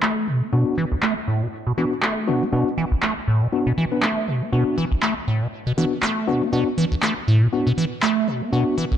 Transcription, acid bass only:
0.03 0.29 A3 loud
0.28 0.43 B2 medium
0.42 0.51 B3 medium
0.53 0.64 B2 medium
0.78 0.85 E3 medium
0.92 0.95 B1 medium
1.03 1.14 A3 loud
1.28 1.43 A2 medium
1.42 1.48 B2 medium
1.67 1.73 B2 medium
1.78 1.85 E3 loud
2.03 2.29 A3 loud
2.28 2.43 B2 medium
2.42 2.51 B3 medium
2.53 2.64 B2 medium
2.78 2.85 E3 loud
2.92 2.95 B1 medium
3.03 3.14 A3 loud
3.28 3.43 A2 medium
3.42 3.48 B2 medium
3.67 3.73 B2 medium
3.78 3.85 E3 loud
4.03 4.29 A3 loud
4.28 4.43 B2 medium
4.42 4.51 B3 medium
4.53 4.64 B2 medium
4.78 4.85 E3 loud
4.92 4.95 B1 medium
5.03 5.14 A3 loud
5.28 5.43 A2 medium
5.42 5.48 B2 medium
5.67 5.73 B2 medium
5.78 5.85 E3 loud
6.03 6.29 A3 loud
6.28 6.43 B2 medium
6.42 6.51 B3 medium
6.53 6.64 B2 medium
6.78 6.85 E3 medium
6.92 6.95 B1 medium
7.03 7.14 A3 loud
7.28 7.43 A2 medium
7.42 7.48 B2 medium
7.67 7.73 B2 medium
7.78 7.85 E3 loud
8.03 8.29 A3 loud
8.28 8.43 B2 medium
8.42 8.51 B3 medium
8.53 8.64 B2 medium
8.78 8.85 E3 loud
8.92 8.95 B1 medium

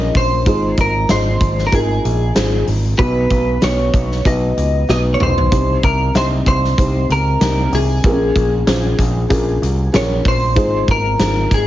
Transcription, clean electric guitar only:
0.00 0.16 D#5 medium
0.17 0.80 C5 medium
0.81 1.10 A#4 medium
1.11 1.66 C5 medium
1.67 1.73 A#4 medium
1.75 2.64 G#4 medium
2.99 3.64 B4 medium
3.64 4.26 C#5 medium
4.27 4.89 D#5 loud
4.90 4.97 D#5 medium
5.14 5.20 C#5 medium
5.23 5.84 C5 loud
5.84 6.16 A#4 medium
6.17 6.25 C5 loud
6.48 7.06 C5 medium
7.12 7.76 A#4 medium
7.75 10.01 G#4 loud
9.96 10.27 C#5 medium
10.28 10.91 C5 loud
10.91 11.54 A#4 medium
11.54 11.67 G#4 medium

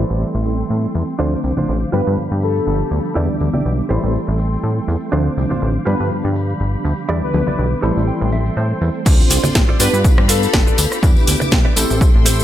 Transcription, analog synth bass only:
0.10 0.25 A1 medium
0.35 0.64 A1 medium
0.70 0.87 A2 medium
0.95 1.03 E2 medium
1.19 1.36 D2 loud
1.44 1.53 C2 medium
1.58 1.66 A1 soft
1.69 1.85 A1 medium
1.93 2.02 G2 loud
2.07 2.17 G2 medium
2.18 2.29 G2 soft
2.31 2.60 G2 medium
2.67 2.83 G1 medium
2.91 3.00 D2 medium
3.16 3.29 E2 loud
3.30 3.38 D2 soft
3.41 3.49 D2 medium
3.55 3.63 B1 soft
3.65 3.82 B1 medium
3.90 3.98 A1 loud
4.04 4.18 A1 medium
4.28 4.57 A1 medium
4.64 4.80 A2 medium
4.88 4.97 E2 loud
5.13 5.29 D2 loud
5.37 5.46 C2 medium
5.51 5.60 A1 soft
5.62 5.79 A1 medium
5.87 5.95 G2 loud
6.00 6.11 G2 medium
6.11 6.22 G2 soft
6.25 6.54 G2 loud
6.60 6.77 G1 medium
6.85 6.93 D2 loud
7.09 7.22 E2 loud
7.23 7.32 D2 soft
7.34 7.43 D2 medium
7.47 7.56 B1 soft
7.59 7.75 B1 medium
7.83 7.92 A1 loud
7.97 8.11 A1 medium
8.21 8.50 A1 medium
8.57 8.73 A2 medium
8.81 8.90 E2 medium
9.06 9.23 D2 loud
9.30 9.39 C2 loud
9.44 9.53 A1 soft
9.55 9.72 A1 medium
9.80 9.89 G2 loud
9.93 10.04 G2 medium
10.05 10.15 G2 soft
10.18 10.47 G2 loud
10.54 10.70 G1 medium
10.78 10.87 D2 medium
11.03 11.16 E2 loud
11.17 11.25 D2 soft
11.28 11.36 D2 medium
11.42 11.50 B1 soft
11.52 11.69 B1 medium
11.77 11.85 A1 loud
11.90 12.05 A1 medium
12.15 12.43 A1 loud

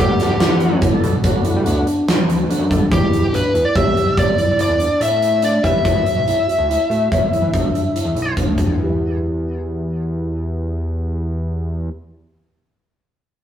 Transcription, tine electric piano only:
0.00 0.35 F#5 medium
0.40 0.58 E4 medium
0.60 0.79 F#4 medium
0.81 1.00 E4 medium
1.03 1.40 F#4 medium
1.45 1.63 E4 medium
1.65 1.84 D4 medium
1.86 2.05 D4 medium
2.08 2.45 F#4 medium
2.50 2.68 D4 medium
2.70 2.89 D4 medium
2.91 3.28 E4 medium
3.33 3.52 D4 medium
3.54 3.73 E4 medium
3.75 3.94 G4 medium
3.96 4.33 G4 medium
4.38 4.57 E4 medium
4.59 4.78 E4 medium
4.80 4.98 D4 medium
5.01 5.38 E4 medium
5.43 5.61 D4 medium
5.64 5.82 G4 medium
5.84 6.22 F#4 medium
6.27 6.45 E4 medium
6.47 6.66 F#4 medium
6.69 6.87 E4 medium
6.90 7.27 F#4 medium
7.32 7.51 E4 medium
7.53 7.71 D4 medium
7.74 7.93 D4 medium
7.95 8.32 E4 medium
8.37 8.55 D4 medium
8.57 8.76 D4 medium
8.78 11.89 E4 medium
8.78 11.93 G4 soft
8.86 11.97 B4 soft
8.90 12.01 E5 soft

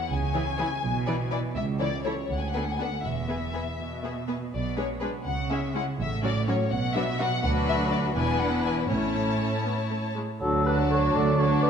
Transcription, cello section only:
0.10 0.71 C#3 soft
0.83 1.44 B2 medium
1.56 2.18 C#2 medium
2.30 2.92 D2 soft
3.03 3.66 E2 soft
3.78 4.41 B2 soft
4.53 5.14 B2 soft
5.26 5.87 C#3 soft
6.00 6.60 A2 medium
6.72 7.32 B2 medium
7.43 8.12 D2 medium
8.16 8.91 E2 medium
8.91 10.21 A2 soft
10.40 11.06 D2 medium
11.14 11.70 D2 medium

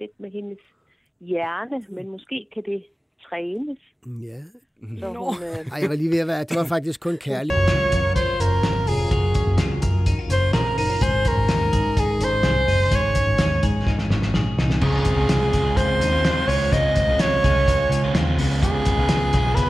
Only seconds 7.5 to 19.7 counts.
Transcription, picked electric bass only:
7.55 7.69 F#1 medium
7.67 7.94 C#2 medium
7.92 8.23 F#2 medium
8.40 8.60 F#1 medium
8.63 8.84 G#1 medium
8.86 9.07 F1 medium
9.11 9.31 F#1 loud
9.46 9.56 F#1 medium
9.57 9.78 C#2 medium
9.83 10.13 F#2 medium
10.29 10.50 F#1 medium
10.54 10.77 A#1 medium
10.77 10.98 F#1 medium
11.01 11.22 G#1 loud
11.37 11.51 G#1 medium
11.50 11.70 D#2 medium
11.73 12.03 G#2 medium
12.20 12.40 G#1 medium
12.44 12.64 C2 medium
12.67 12.88 F#1 medium
12.91 13.12 G#1 loud
13.27 13.41 G#1 medium
13.39 13.60 D#2 medium
13.63 13.93 G#2 medium
14.10 14.31 G#1 medium
14.34 14.54 A#1 medium
14.58 14.78 C2 medium
14.81 15.02 C#2 medium
15.16 15.27 C#2 medium
15.28 15.49 C2 medium
15.53 15.74 C#2 medium
15.77 15.97 C#2 medium
16.00 16.31 D#2 medium
16.48 16.68 C#2 medium
16.72 16.92 C#2 loud
17.08 17.38 C#2 medium
17.44 17.64 C2 medium
17.68 17.88 C#2 medium
17.90 18.10 C#2 medium
18.14 18.34 D#2 medium
18.37 18.78 C#2 medium
18.98 19.08 C#2 medium
19.09 19.29 C#2 medium
19.34 19.53 B1 medium
19.57 19.69 C#2 medium

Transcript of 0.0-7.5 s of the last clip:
lidt med hendes hjerne, men måske kan det trænes. Ja. Så hun, øh, Ej, jeg var lige ved at være, det var faktisk kun kærlig.